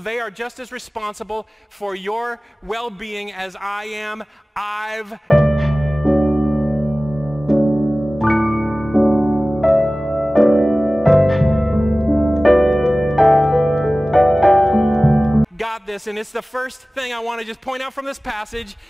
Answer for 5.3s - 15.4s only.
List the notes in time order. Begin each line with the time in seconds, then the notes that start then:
5.30 D2 D5
6.04 A3 D4 F#4 C#5
7.48 A3 D4 F#4 C#5
8.21 A2 A5 D6
8.27 F#6 C#7
8.94 A3 D4 F#4 C#5
9.63 C#5 E5
10.35 A3 D4 F#4 B4 C#5 D5
11.05 G1 C5 E5
11.40 D2
11.72 A3
12.08 D4
12.45 F#4 B4 D5
12.83 B4
13.18 A4 E5 G5
13.52 B4
13.84 A4
14.13 B4 D5 F#5
14.43 F#4 D5 G5
14.73 A3
15.03 D2
15.34 A3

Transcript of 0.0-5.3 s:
they are just as responsible for your well-being as I am. I've